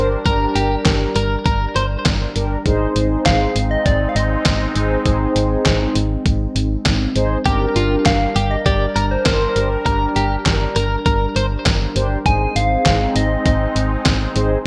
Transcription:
Already playing: fm bass G1, analog synth pad G3 D4 A#4, analog polysynth D4 G4 C5
0.25 fm bass G1, analog polysynth D4 G4 A#4, clean electric guitar A#4, kick, closed hi-hat
0.55 fm bass G1, clean electric guitar G4, closed hi-hat
0.85 fm bass G1, kick, snare, clap, closed hi-hat
1.16 fm bass G1, clean electric guitar A#4, closed hi-hat
1.46 fm bass G1, clean electric guitar A#4, kick, closed hi-hat
1.76 fm bass G1, clean electric guitar C5, closed hi-hat
2.05 fm bass G1, kick, snare, clap, closed hi-hat
2.36 fm bass G1, analog polysynth D4 G4 A#4, closed hi-hat
2.66 fm bass G#1, analog synth pad G#3 C4 D#4, analog polysynth D#4 G#4 C5, kick, closed hi-hat
2.96 fm bass G#1, closed hi-hat
3.26 fm bass G#1, soft synth lead F5, kick, snare, clap, closed hi-hat
3.56 fm bass G#1, closed hi-hat
3.71 soft synth lead D#5
3.86 fm bass G#1, soft synth lead D5, kick, closed hi-hat
4.09 soft synth lead F5
4.15 fm bass G#1, soft synth lead D#5, closed hi-hat
4.45 fm bass G#1, kick, snare, clap, closed hi-hat
4.75 fm bass G#1, analog polysynth D#4 G#4 C5, closed hi-hat
5.06 fm bass G#1, analog polysynth D#4 G#4 C5, kick, closed hi-hat
5.36 fm bass G#1, closed hi-hat
5.65 fm bass G#1, kick, snare, clap, closed hi-hat
5.95 fm bass G#1, closed hi-hat
6.26 fm bass G#1, kick, closed hi-hat
6.55 fm bass G#1, closed hi-hat
6.86 fm bass G#1, kick, snare, clap, closed hi-hat
7.16 fm bass G#1, analog polysynth D#4 G#4 C5, closed hi-hat
7.45 fm bass G1, analog synth pad G3 D4 A#4, analog polysynth D4 G4 A#4, clean electric guitar G4, kick, closed hi-hat
7.76 fm bass G1, clean electric guitar F4, closed hi-hat
8.06 fm bass G1, soft synth lead F5, kick, snare, clap, closed hi-hat
8.36 fm bass G1, clean electric guitar G4, closed hi-hat
8.51 soft synth lead D#5
8.66 fm bass G1, clean electric guitar G4, soft synth lead D5, kick, closed hi-hat
8.96 fm bass G1, clean electric guitar A#4, closed hi-hat
9.11 soft synth lead C5
9.26 fm bass G1, soft synth lead A#4, clean electric guitar C5, kick, snare, clap, closed hi-hat
9.56 fm bass G1, analog polysynth D4 G4 A#4, closed hi-hat
9.86 fm bass G1, analog polysynth D4 G4 A#4, clean electric guitar A#4, kick, closed hi-hat
10.16 fm bass G1, clean electric guitar G4, closed hi-hat
10.46 fm bass G1, kick, snare, clap, closed hi-hat
10.76 fm bass G1, clean electric guitar A#4, closed hi-hat
11.06 fm bass G1, clean electric guitar A#4, kick, closed hi-hat
11.36 fm bass G1, clean electric guitar C5, closed hi-hat
11.66 fm bass G1, kick, snare, clap, closed hi-hat
11.96 fm bass G1, analog polysynth D4 G4 C5, closed hi-hat
12.26 fm bass G#1, analog synth pad G#3 C4 D#4, analog polysynth D#4 G#4 C5, soft synth lead G#5, kick, closed hi-hat
12.56 fm bass G#1, soft synth lead F5, closed hi-hat
12.86 fm bass G#1, kick, snare, clap, closed hi-hat
13.16 fm bass G#1, soft synth lead D#5, closed hi-hat
13.46 fm bass G#1, soft synth lead D#5, kick, closed hi-hat
13.76 fm bass G#1, closed hi-hat
14.05 fm bass G#1, kick, snare, clap, closed hi-hat
14.36 fm bass G#1, analog polysynth D#4 G#4 C5, closed hi-hat

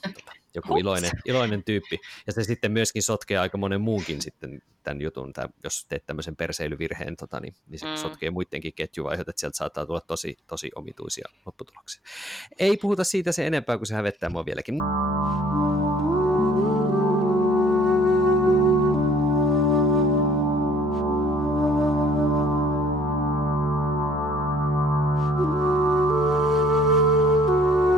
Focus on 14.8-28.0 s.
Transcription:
Already playing: synth drone D2 D3, singing bowl G3
15.51 alto flute D4
16.00 alto flute F#4
16.38 singing bowl A3
16.55 alto flute A4
16.89 alto flute G4
17.10 alto flute F#4 G4
17.22 alto flute F#4
17.59 synth drone D2 D3
18.47 singing bowl F#4
18.94 alto flute D4
21.08 alto flute D4
25.38 alto flute F#4
25.44 alto flute D#4
25.53 alto flute F#4
26.10 alto flute A4
27.48 alto flute F#4

